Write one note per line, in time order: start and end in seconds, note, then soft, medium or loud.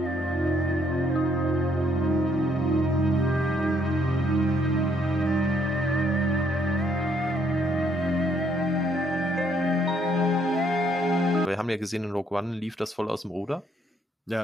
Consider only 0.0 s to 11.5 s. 0.00 7.35 F2 medium
0.00 2.32 C4 medium
0.00 9.06 D#4 medium
0.00 2.32 F4 medium
0.06 1.11 D5 medium
0.17 7.35 C3 medium
1.10 2.12 C5 medium
1.15 3.64 D#4 medium
1.56 7.35 G3 medium
3.15 4.15 G4 medium
4.75 5.28 D#5 medium
5.27 6.86 D5 medium
6.84 7.38 F5 medium
7.34 11.45 F3 medium
7.34 8.96 D#5 medium
7.51 11.45 C4 medium
8.16 11.45 G5 medium
8.94 9.49 D5 medium
9.38 11.45 C5 medium
9.47 10.25 D#5 medium
9.62 11.45 G#4 medium
9.87 11.45 A#5 medium
10.53 11.27 F5 medium
11.35 11.45 D#4 medium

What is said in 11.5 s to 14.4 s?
Wir haben ja gesehen, in Rogue One lief das voll aus dem Ruder. Ja.